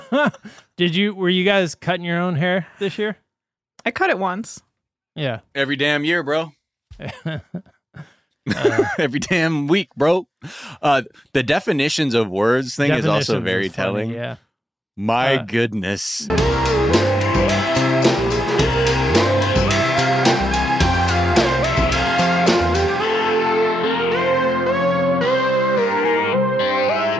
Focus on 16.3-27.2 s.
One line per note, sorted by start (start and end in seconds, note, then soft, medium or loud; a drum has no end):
16.30 20.76 E5 medium
16.35 16.93 C2 medium
16.35 17.21 C3 medium
16.35 17.21 E3 medium
16.35 17.20 G3 medium
16.35 17.20 C4 medium
16.35 20.76 E4 medium
16.35 20.76 G4 medium
16.35 16.77 A#4 loud
16.35 25.18 C6 medium
16.35 kick loud
16.35 ride medium
16.35 tambourine soft
16.40 17.19 E4 medium
16.52 tambourine soft
16.65 ride medium
16.65 tambourine medium
16.77 16.92 G#4 loud
16.90 17.29 G2 medium
16.90 17.48 C5 loud
16.90 snare loud
16.90 ride medium
16.90 tambourine medium
17.07 tambourine soft
17.19 18.57 C3 medium
17.19 18.57 E3 medium
17.19 18.57 G3 medium
17.19 18.60 C4 medium
17.19 18.57 E4 medium
17.19 ride medium
17.19 tambourine soft
17.34 17.59 G2 medium
17.34 kick medium
17.34 tambourine medium
17.47 18.05 E5 loud
17.47 ride medium
17.47 tambourine soft
17.62 tambourine soft
17.75 18.12 C3 medium
17.75 ride soft
17.75 tambourine medium
17.89 tambourine soft
18.02 18.32 G4 medium
18.02 snare medium
18.02 ride medium
18.02 tambourine medium
18.17 18.41 A#1 medium
18.17 tambourine soft
18.30 18.56 G#4 medium
18.30 ride soft
18.30 tambourine medium
18.46 snare soft
18.57 19.15 C2 medium
18.57 19.40 C3 medium
18.57 19.40 E3 medium
18.57 19.40 G3 medium
18.57 19.42 C4 medium
18.57 19.40 E4 medium
18.57 19.09 A#4 loud
18.57 kick loud
18.57 ride medium
18.57 tambourine soft
18.73 tambourine soft
18.86 ride medium
18.86 tambourine medium
19.13 19.50 G2 medium
19.13 19.65 C5 loud
19.13 snare medium
19.13 ride medium
19.13 tambourine medium
19.41 20.79 C3 medium
19.41 20.79 E3 medium
19.41 20.79 G3 medium
19.41 20.81 C4 medium
19.41 20.78 E4 medium
19.41 ride medium
19.41 tambourine soft
19.55 19.80 G2 medium
19.55 kick medium
19.55 tambourine medium
19.67 19.97 E5 loud
19.67 ride medium
19.84 tambourine soft
19.95 20.33 C3 medium
19.95 20.24 F5 loud
19.95 ride medium
19.95 tambourine medium
20.13 tambourine soft
20.23 20.51 G5 loud
20.23 snare loud
20.23 ride medium
20.23 tambourine medium
20.40 20.63 C2 medium
20.51 20.77 G#5 medium
20.51 ride medium
20.51 tambourine medium
20.67 tambourine soft
20.79 21.65 F2 medium
20.79 21.36 F2 medium
20.79 21.61 C3 medium
20.79 21.64 F3 medium
20.79 21.64 A3 medium
20.79 21.63 C4 medium
20.79 25.19 F4 medium
20.79 21.63 F4 medium
20.79 25.19 A4 medium
20.79 25.19 F5 medium
20.79 21.10 G5 loud
20.79 kick loud
20.79 ride medium
20.79 tambourine soft
20.95 tambourine soft
21.08 21.35 F5 medium
21.08 ride medium
21.08 tambourine medium
21.36 21.71 C2 medium
21.36 21.64 C5 loud
21.36 snare loud
21.36 ride medium
21.36 tambourine medium
21.50 tambourine soft
21.62 22.99 F2 medium
21.62 23.00 C3 medium
21.62 23.00 F3 medium
21.62 23.00 A3 medium
21.62 23.02 C4 medium
21.62 23.00 F4 medium
21.62 21.88 E5 medium
21.62 ride medium
21.62 tambourine soft
21.77 22.01 C2 medium
21.77 kick medium
21.77 tambourine medium
21.89 22.47 F5 loud
21.89 ride medium
21.89 tambourine soft
22.05 tambourine soft
22.18 22.54 F3 medium
22.18 ride soft
22.18 tambourine medium
22.32 tambourine soft
22.46 22.75 F4 medium
22.46 snare loud
22.46 ride medium
22.46 tambourine medium
22.60 22.84 E2 medium
22.60 tambourine soft
22.73 22.99 G4 medium
22.73 ride medium
22.73 tambourine medium
22.88 tambourine soft
23.00 23.82 F2 medium
23.00 23.83 C3 medium
23.00 23.83 F3 medium
23.00 23.83 A3 medium
23.00 23.83 C4 medium
23.00 23.82 F4 medium
23.00 23.85 A4 loud
23.83 25.21 F2 medium
23.83 25.21 C3 medium
23.83 25.21 F3 medium
23.83 25.20 A3 medium
23.83 25.20 C4 medium
23.83 25.20 F4 medium
23.83 24.11 A#4 medium
24.11 24.63 C5 medium
24.66 25.18 C#5 medium
25.21 25.76 C3 medium
25.21 25.76 G3 medium
25.21 27.19 G3 medium
25.21 25.77 C4 loud
25.21 27.19 E4 medium
25.21 27.19 G4 medium
25.21 25.79 C5 loud
25.21 27.19 C6 medium
25.77 26.04 G3 medium
25.77 26.04 D4 loud
25.77 26.04 G4 medium
25.77 26.34 A#4 loud
26.05 26.32 G#3 medium
26.05 26.32 D#4 medium
26.05 26.32 G#4 loud
26.32 26.55 C3 medium
26.32 26.55 G3 medium
26.32 26.90 C5 loud
26.59 26.87 G3 medium
26.59 26.87 D4 loud
26.59 26.87 G4 loud
26.88 27.15 G#3 medium
26.88 27.15 D#4 medium
26.88 27.15 G#4 loud
26.88 27.19 E5 loud
27.15 27.19 C3 medium
27.15 27.19 G3 medium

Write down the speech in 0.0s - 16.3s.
Did you were you guys cutting your own hair this year? I cut it once. Yeah. Every damn year, bro. Every damn week, bro. Uh, the definitions of words thing is also very is funny, telling. Yeah. My Uh, goodness.